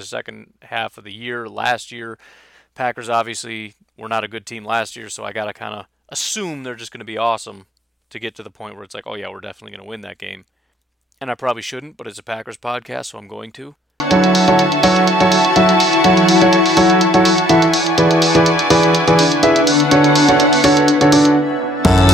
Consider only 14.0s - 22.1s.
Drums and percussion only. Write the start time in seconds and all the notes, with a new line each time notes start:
14.11 closed hi-hat
14.24 closed hi-hat
14.35 open hi-hat
14.48 closed hi-hat
14.59 closed hi-hat
14.72 closed hi-hat
14.83 open hi-hat
14.96 closed hi-hat
15.07 closed hi-hat
15.20 closed hi-hat
15.32 open hi-hat
15.45 closed hi-hat
15.56 closed hi-hat
15.69 closed hi-hat
15.80 open hi-hat
15.93 closed hi-hat
16.04 closed hi-hat
16.17 closed hi-hat
16.28 open hi-hat
16.41 closed hi-hat
16.53 closed hi-hat
16.66 open hi-hat
16.77 open hi-hat
16.90 closed hi-hat
17.01 closed hi-hat
17.14 closed hi-hat
17.25 open hi-hat
17.38 closed hi-hat
17.49 closed hi-hat
17.62 closed hi-hat
17.74 open hi-hat
17.86 closed hi-hat
17.98 closed hi-hat
18.11 closed hi-hat
18.22 open hi-hat
18.35 closed hi-hat
18.46 closed hi-hat
18.59 closed hi-hat
18.70 open hi-hat
18.83 closed hi-hat
18.95 closed hi-hat
19.08 closed hi-hat
19.19 open hi-hat
19.32 closed hi-hat
19.43 closed hi-hat
19.56 closed hi-hat
19.67 open hi-hat
19.80 closed hi-hat
19.91 closed hi-hat
20.04 closed hi-hat
20.15 open hi-hat
20.29 closed hi-hat
20.40 closed hi-hat
20.53 open hi-hat
20.64 open hi-hat
20.77 closed hi-hat
20.88 closed hi-hat
21.01 closed hi-hat
21.12 open hi-hat
21.25 closed hi-hat
21.85 kick, closed hi-hat, crash
21.98 closed hi-hat
22.09 open hi-hat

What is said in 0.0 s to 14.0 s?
second half of the year. Last year, Packers obviously were not a good team last year, so I got to kind of assume they're just going to be awesome to get to the point where it's like, oh yeah, we're definitely going to win that game. And I probably shouldn't, but it's a Packers podcast, so I'm going to.